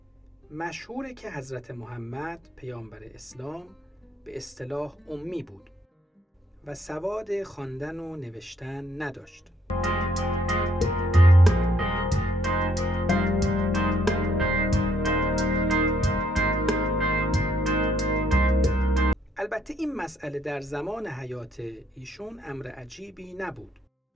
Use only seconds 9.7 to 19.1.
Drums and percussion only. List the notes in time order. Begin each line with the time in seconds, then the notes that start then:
9.84 closed hi-hat
10.16 closed hi-hat
10.49 closed hi-hat
10.81 kick, closed hi-hat
11.14 closed hi-hat
11.46 cross-stick, closed hi-hat
12.12 kick, closed hi-hat
12.44 closed hi-hat
12.77 closed hi-hat
13.09 closed hi-hat
13.42 kick, closed hi-hat
13.75 closed hi-hat
14.07 cross-stick, closed hi-hat
14.73 kick, closed hi-hat
15.05 closed hi-hat
15.38 closed hi-hat
15.71 closed hi-hat
16.03 kick, closed hi-hat
16.36 closed hi-hat
16.69 cross-stick, closed hi-hat
17.34 kick, closed hi-hat
17.66 closed hi-hat
17.99 closed hi-hat
18.31 closed hi-hat
18.64 kick, closed hi-hat
18.97 closed hi-hat